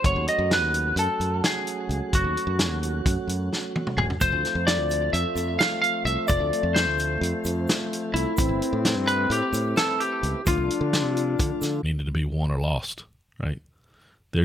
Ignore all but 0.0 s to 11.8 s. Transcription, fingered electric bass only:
0.04 0.14 F#1 medium
0.16 0.26 D#2 medium
0.39 0.62 F#2 medium
0.62 0.92 D#2 medium
0.96 1.07 F#2 medium
1.20 1.40 F#2 medium
1.89 1.99 C#2 medium
2.13 2.23 F#1 medium
2.24 2.34 D#2 medium
2.47 2.69 F#2 medium
2.69 3.01 D#2 medium
3.06 3.16 F#2 loud
3.28 3.48 F#2 medium
3.97 4.08 E1 medium
4.21 4.31 F1 medium
4.32 4.43 D2 medium
4.55 4.78 F2 medium
4.78 5.09 D2 medium
5.13 5.24 F2 loud
5.35 5.56 F2 medium
6.05 6.16 C2 medium
6.30 6.39 F1 medium
6.39 6.50 D2 medium
6.63 6.86 F2 medium
6.86 7.18 D2 medium
7.21 7.32 F2 loud
7.45 7.66 F2 medium
8.14 8.24 C2 medium
8.38 8.48 A1 medium
8.49 8.60 G1 medium
8.73 8.95 A2 medium
8.95 9.26 G2 medium
9.30 9.40 A2 loud
9.53 9.74 A2 medium
10.23 10.33 C#2 medium
10.47 10.57 D2 medium
10.57 10.68 C2 medium
10.81 11.04 D3 medium
11.04 11.34 C3 medium
11.40 11.49 D3 loud
11.62 11.82 D3 medium

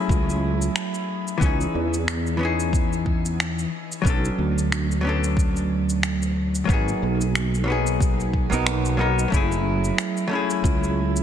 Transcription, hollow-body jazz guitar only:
0.00 1.36 F#3 medium
0.00 1.37 A3 medium
0.00 1.38 C#4 medium
0.00 1.39 E4 medium
0.00 1.40 G#4 medium
1.38 2.35 E3 medium
1.38 2.36 B3 medium
1.42 2.37 C#4 medium
1.42 2.38 D#4 medium
1.42 2.39 G#4 medium
2.37 3.69 E3 medium
2.37 3.70 B3 medium
2.37 3.71 C#4 medium
2.43 3.72 D#4 medium
2.43 3.73 G#4 medium
4.02 4.99 F#3 medium
4.02 5.00 B3 medium
4.06 5.01 C#4 medium
4.06 5.02 D4 medium
4.10 5.03 A4 medium
5.01 6.64 F#3 medium
5.01 6.65 B3 medium
5.01 6.66 C#4 medium
5.07 6.67 D4 medium
5.07 6.68 A4 medium
6.65 7.63 F#3 medium
6.65 7.64 A#3 medium
6.70 7.65 B3 medium
6.70 7.66 D#4 medium
6.70 7.67 G#4 medium
7.64 8.46 F#3 medium
7.64 8.47 A#3 medium
7.64 8.48 B3 medium
7.70 8.49 D#4 medium
7.70 8.50 G#4 medium
8.50 8.95 F#3 medium
8.50 8.96 A#3 medium
8.50 8.96 B3 medium
8.50 8.97 D#4 medium
8.54 8.97 A#4 medium
8.97 9.27 F#3 medium
8.97 9.28 A#3 medium
8.97 9.29 B3 medium
8.97 9.29 D#4 medium
8.97 9.30 A#4 medium
9.28 10.26 F#3 medium
9.28 10.27 A3 medium
9.32 10.28 C#4 medium
9.32 10.29 E4 medium
9.36 10.30 G#4 medium
10.27 11.22 F#3 medium
10.27 11.22 A3 medium
10.27 11.22 C#4 medium
10.33 11.22 E4 medium
10.33 11.22 G#4 medium

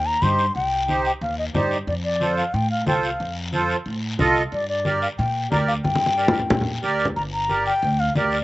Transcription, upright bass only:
0.00 0.15 D#2 loud
0.22 0.49 G2 medium
0.55 1.08 C2 medium
1.21 1.48 D#2 loud
1.55 1.81 G2 medium
1.87 2.40 F2 medium
2.54 2.80 A2 loud
2.87 3.13 C2 medium
3.20 3.73 F2 medium
3.86 4.12 A2 medium
4.19 4.46 C2 medium
4.52 5.05 G2 medium
5.19 5.45 A#2 loud
5.52 5.78 D2 medium
5.85 6.37 G2 medium
6.51 6.77 A#2 loud
6.84 7.10 D2 medium
7.16 7.69 G1 medium
7.83 8.09 D2 loud
8.16 8.42 D2 medium

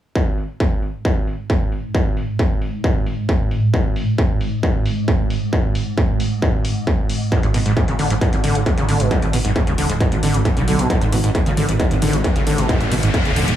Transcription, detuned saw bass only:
7.43 7.51 G#1 medium
7.54 7.62 G#1 loud
7.66 7.73 G#1 medium
7.88 7.96 G#1 medium
7.99 8.07 G#1 loud
8.10 8.18 G#1 medium
8.33 8.40 G#1 medium
8.44 8.52 G#1 medium
8.55 8.63 G#1 medium
8.78 8.85 G#1 medium
8.89 8.96 G#1 loud
9.00 9.07 G#1 medium
9.22 9.30 G#1 medium
9.33 9.41 G#1 loud
9.45 9.52 G#1 medium
9.67 9.75 D#1 medium
9.78 9.86 D#1 loud
9.90 9.97 D#1 medium
10.12 10.19 G#1 medium
10.23 10.31 G#1 loud
10.34 10.42 G#1 medium
10.57 10.64 B1 medium
10.68 10.75 B1 loud
10.79 10.87 B1 medium
11.01 11.09 G#1 medium
11.12 11.20 G#1 loud
11.24 11.31 G#1 medium
11.46 11.54 G#1 medium
11.57 11.65 G#1 loud
11.69 11.76 G#1 medium
11.91 11.99 G#1 medium
12.02 12.10 G#1 loud
12.13 12.21 G#1 medium
12.36 12.43 G#1 medium
12.47 12.55 G#1 medium
12.58 12.66 G#1 medium
12.81 12.88 G#1 medium
12.91 12.99 G#1 medium
13.03 13.10 G#1 medium
13.25 13.33 D#1 medium
13.36 13.44 D#1 loud
13.48 13.55 D#1 medium

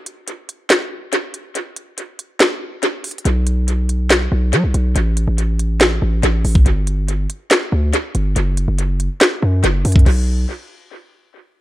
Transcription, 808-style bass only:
3.25 4.28 B1 loud
4.32 4.55 B1 loud
4.53 4.65 F#3 loud
4.64 4.74 B1 loud
4.74 4.95 B1 loud
4.96 5.26 A1 loud
5.28 5.99 A1 loud
6.02 6.22 A1 loud
6.23 6.44 A1 loud
6.45 6.65 A1 loud
6.66 7.27 G1 loud
7.72 7.93 D2 loud
8.15 8.35 G1 loud
8.36 8.67 F#1 loud
8.68 9.09 F#1 loud
9.42 9.63 F#2 loud
9.64 9.84 F#1 loud
9.85 10.05 F#2 loud
10.06 10.46 B1 loud

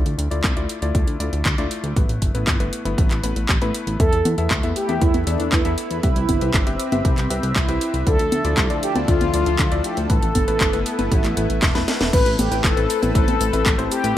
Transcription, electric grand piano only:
0.00 0.28 A3 medium
0.00 0.28 E4 medium
0.00 0.28 F4 medium
0.00 0.28 D5 medium
0.31 0.53 A3 medium
0.31 0.53 E4 medium
0.31 0.53 F4 medium
0.31 0.53 D5 loud
0.56 0.79 A3 medium
0.56 0.79 E4 medium
0.56 0.79 F4 medium
0.56 0.79 D5 loud
0.82 1.17 A3 medium
0.82 1.17 E4 medium
0.82 1.17 F4 medium
0.82 1.17 D5 loud
1.20 1.41 A3 medium
1.20 1.41 E4 medium
1.20 1.41 F4 medium
1.20 1.41 D5 medium
1.58 1.93 A3 loud
1.58 1.93 E4 medium
1.58 1.93 F4 medium
1.58 1.93 D5 loud
1.96 2.32 A3 medium
1.96 2.31 B3 medium
1.96 2.31 E4 medium
1.96 2.31 B4 medium
2.34 2.57 A3 medium
2.34 2.57 B3 medium
2.34 2.57 E4 medium
2.34 2.57 B4 medium
2.60 2.82 A3 medium
2.60 2.82 B3 medium
2.60 2.82 E4 medium
2.60 2.82 B4 medium
2.85 3.20 A3 medium
2.85 3.20 B3 medium
2.85 3.20 E4 medium
2.85 3.20 B4 loud
3.24 3.45 A3 medium
3.24 3.45 B3 medium
3.24 3.45 E4 medium
3.24 3.45 B4 loud
3.62 3.97 A3 loud
3.62 3.97 B3 medium
3.62 3.97 E4 medium
3.62 3.97 B4 loud
4.00 4.35 B3 medium
4.00 4.35 E4 medium
4.00 4.35 A4 medium
4.00 4.35 E5 medium
4.38 4.60 B3 medium
4.38 4.60 E4 medium
4.38 4.60 A4 medium
4.38 4.60 E5 loud
4.63 4.86 B3 medium
4.63 4.86 E4 medium
4.63 4.86 A4 medium
4.63 4.86 E5 medium
4.89 5.24 B3 medium
4.89 5.24 E4 medium
4.89 5.24 A4 medium
4.89 5.24 E5 loud
5.27 5.48 B3 medium
5.27 5.48 E4 medium
5.27 5.48 A4 medium
5.27 5.48 E5 medium
5.65 6.00 B3 loud
5.65 6.00 E4 medium
5.65 6.00 A4 medium
5.65 6.00 E5 loud
6.03 6.38 C4 medium
6.03 6.38 G4 medium
6.03 6.38 B4 medium
6.03 6.38 E5 medium
6.41 6.64 C4 medium
6.41 6.64 G4 medium
6.41 6.64 B4 medium
6.41 6.64 E5 medium
6.67 6.89 C4 medium
6.67 6.89 G4 medium
6.67 6.89 B4 medium
6.67 6.89 E5 loud
6.92 7.27 C4 medium
6.92 7.27 G4 medium
6.92 7.27 B4 medium
6.92 7.27 E5 loud
7.30 7.51 C4 medium
7.30 7.51 G4 medium
7.30 7.51 B4 medium
7.30 7.52 E5 loud
7.68 8.03 C4 loud
7.68 8.03 G4 medium
7.68 8.03 B4 medium
7.68 8.03 E5 loud
8.06 8.42 A3 medium
8.06 8.42 E4 medium
8.06 8.42 F4 medium
8.06 8.42 D5 medium
8.45 8.67 A3 medium
8.45 8.67 E4 medium
8.45 8.67 F4 medium
8.45 8.67 D5 loud
8.70 8.92 A3 medium
8.70 8.92 E4 medium
8.70 8.92 F4 medium
8.70 8.92 D5 loud
8.95 9.31 A3 medium
8.95 9.31 E4 medium
8.95 9.31 F4 medium
8.95 9.31 D5 loud
9.34 9.55 A3 medium
9.34 9.55 E4 medium
9.34 9.55 F4 medium
9.34 9.55 D5 medium
9.71 10.07 A3 loud
9.71 10.07 E4 medium
9.71 10.07 F4 medium
9.71 10.07 D5 loud
10.10 10.45 A3 medium
10.10 10.45 B3 medium
10.10 10.45 E4 medium
10.10 10.45 B4 medium
10.48 10.70 A3 medium
10.48 10.70 B3 medium
10.48 10.70 E4 medium
10.48 10.70 B4 medium
10.73 10.96 A3 medium
10.73 10.96 B3 medium
10.73 10.96 E4 medium
10.73 10.96 B4 loud
10.99 11.34 A3 medium
10.99 11.34 B3 medium
10.99 11.34 E4 medium
10.99 11.34 B4 loud
11.37 11.58 A3 medium
11.37 11.58 B3 medium
11.37 11.58 E4 medium
11.37 11.58 B4 loud
11.75 12.10 A3 loud
11.75 12.10 B3 loud
11.75 12.10 E4 medium
11.75 12.10 B4 loud
12.13 12.48 A3 medium
12.13 12.48 C4 medium
12.13 12.48 E4 medium
12.13 12.48 B4 medium
12.51 12.74 A3 medium
12.51 12.74 C4 medium
12.51 12.74 E4 medium
12.51 12.74 B4 medium
12.77 12.99 A3 medium
12.77 12.99 C4 medium
12.77 12.99 E4 medium
12.77 12.99 B4 loud
13.02 13.37 A3 medium
13.02 13.37 C4 medium
13.02 13.37 E4 medium
13.02 13.37 B4 loud
13.53 13.75 A3 medium
13.53 13.75 C4 medium
13.53 13.75 E4 medium
13.53 13.75 B4 loud
13.78 14.01 A3 medium
13.78 14.01 C4 medium
13.78 14.01 E4 medium
13.78 14.01 C5 loud
14.04 14.14 A3 medium
14.04 14.14 C4 medium
14.04 14.14 E4 medium
14.04 14.14 B4 loud

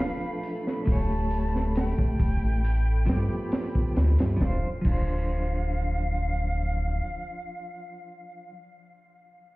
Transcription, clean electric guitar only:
0.00 0.82 F3 loud
0.00 0.84 D4 medium
0.00 0.85 B4 loud
0.86 2.61 A3 loud
0.86 2.63 G4 medium
0.92 2.64 C#5 loud
3.06 4.35 F3 loud
3.06 4.36 B3 medium
3.13 4.38 G4 loud
4.37 4.64 F3 medium
4.41 4.67 D4 medium
4.46 4.69 C5 medium
4.81 8.51 F3 medium
4.87 8.56 D4 medium
4.91 8.61 C5 medium

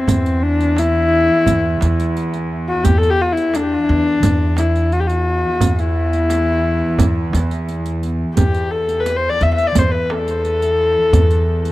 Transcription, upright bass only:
0.08 1.28 E2 medium
1.47 1.76 E2 medium
1.82 2.71 E2 medium
2.85 3.75 E2 medium
3.89 4.19 E2 medium
4.24 5.43 E2 medium
5.61 6.81 E2 medium
6.99 7.29 E2 medium
7.33 8.23 E2 medium
8.38 9.27 E2 medium
9.41 9.71 E2 medium
9.75 10.95 E2 medium
11.13 11.71 E2 medium

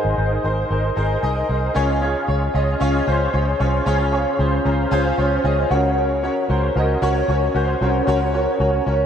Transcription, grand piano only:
0.00 0.14 G#2 medium
0.00 0.17 D#4 loud
0.00 0.17 G#4 medium
0.00 0.18 A#4 medium
0.00 0.18 C5 loud
0.00 1.24 D#5 loud
0.17 0.34 D#4 medium
0.17 0.34 G#4 medium
0.17 0.35 A#4 medium
0.17 0.35 C5 medium
0.43 0.60 D#4 medium
0.43 0.61 G#4 medium
0.43 0.61 A#4 medium
0.43 0.61 C5 medium
0.70 0.87 D#4 medium
0.70 0.87 G#4 medium
0.70 0.87 A#4 medium
0.70 0.87 C5 medium
0.96 1.13 D#4 loud
0.96 1.13 G#4 medium
0.96 1.13 A#4 medium
0.96 1.14 C5 loud
1.22 1.39 D#4 loud
1.22 1.40 G#4 medium
1.22 1.40 A#4 medium
1.22 1.40 D#5 loud
1.48 1.66 D#4 medium
1.48 1.66 G#4 medium
1.48 1.66 A#4 medium
1.48 1.66 C5 medium
1.74 2.50 C#3 medium
1.74 1.92 C#4 loud
1.74 1.92 F4 medium
1.74 1.92 G#4 loud
1.74 1.92 C#5 loud
2.01 2.18 C#4 medium
2.01 2.18 F4 medium
2.01 2.19 G#4 medium
2.01 2.19 C#5 medium
2.27 2.45 C#4 medium
2.27 2.45 F4 medium
2.27 2.45 G#4 medium
2.27 2.45 C#5 medium
2.54 2.71 C#4 medium
2.54 2.71 F4 medium
2.54 2.71 G#4 medium
2.54 2.71 D#5 medium
2.80 2.97 C#4 loud
2.80 2.97 F4 loud
2.80 2.98 G#4 loud
2.80 2.98 C#5 loud
3.06 3.23 C#4 medium
3.06 3.24 F4 medium
3.06 3.24 G#4 medium
3.06 3.24 C5 medium
3.32 3.50 C#4 medium
3.32 3.50 F4 medium
3.32 3.50 G#4 medium
3.32 3.50 C#5 medium
3.59 3.76 C#4 medium
3.59 3.77 F4 medium
3.59 3.77 G#4 medium
3.59 3.77 C#5 loud
3.86 4.61 C#3 medium
3.86 4.03 C#4 loud
3.86 4.03 F4 loud
3.86 4.03 G#4 loud
3.86 4.03 C#5 loud
4.12 4.29 C#4 medium
4.12 4.29 F4 medium
4.12 4.29 G#4 medium
4.12 4.30 C#5 medium
4.38 4.55 C#4 medium
4.38 4.55 F4 medium
4.38 4.56 G#4 medium
4.38 4.56 C5 medium
4.65 4.82 C#4 medium
4.65 4.82 F4 medium
4.65 4.82 G#4 medium
4.65 4.82 C5 loud
4.65 4.90 A#5 medium
4.91 5.08 C#4 loud
4.91 5.08 F4 loud
4.91 5.08 G#4 loud
4.91 5.09 C5 loud
4.91 5.04 G#5 medium
5.05 5.42 F5 medium
5.17 5.34 C#4 medium
5.17 5.34 F4 medium
5.17 5.35 G#4 medium
5.17 5.35 C#5 medium
5.44 5.61 C#4 medium
5.44 5.61 F4 medium
5.44 5.61 G#4 medium
5.44 5.61 D#5 loud
5.44 5.69 F5 medium
5.70 6.46 C#3 medium
5.70 6.12 C#4 medium
5.70 6.13 F#4 medium
5.70 6.13 A#4 medium
5.70 6.13 C#5 loud
5.70 5.95 F#5 medium
6.23 6.39 C#4 medium
6.23 6.40 F#4 medium
6.23 6.40 A#4 medium
6.23 6.40 C#5 medium
6.49 6.66 C#4 medium
6.49 6.66 F#4 medium
6.49 6.66 A#4 medium
6.49 6.66 C5 medium
6.76 6.92 C#4 medium
6.76 6.92 F#4 medium
6.76 6.93 A#4 medium
6.76 6.93 D#5 medium
7.02 7.19 C#4 loud
7.02 7.19 F#4 loud
7.02 7.19 A#4 loud
7.02 7.19 C#5 loud
7.28 7.45 C#4 medium
7.28 7.45 F#4 medium
7.28 7.45 A#4 medium
7.28 7.46 C#5 medium
7.54 7.71 C#4 medium
7.54 7.71 F#4 medium
7.54 7.72 A#4 medium
7.54 7.72 C5 medium
7.81 8.56 C#3 medium
7.81 7.98 C#4 medium
7.81 7.98 F#4 medium
7.81 7.98 A#4 medium
7.81 7.98 C#5 loud
8.07 8.24 C#4 loud
8.07 8.24 F#4 loud
8.07 8.24 A#4 loud
8.07 8.25 C#5 loud
8.33 8.50 C#4 medium
8.33 8.50 F#4 medium
8.33 8.50 A#4 medium
8.33 8.51 C#5 medium
8.59 8.76 C#4 medium
8.59 8.77 F#4 medium
8.59 8.77 A#4 medium
8.59 8.77 C#5 medium
8.86 9.03 C#4 medium
8.86 9.03 F#4 medium
8.86 9.03 A#4 medium
8.86 9.03 C#5 medium

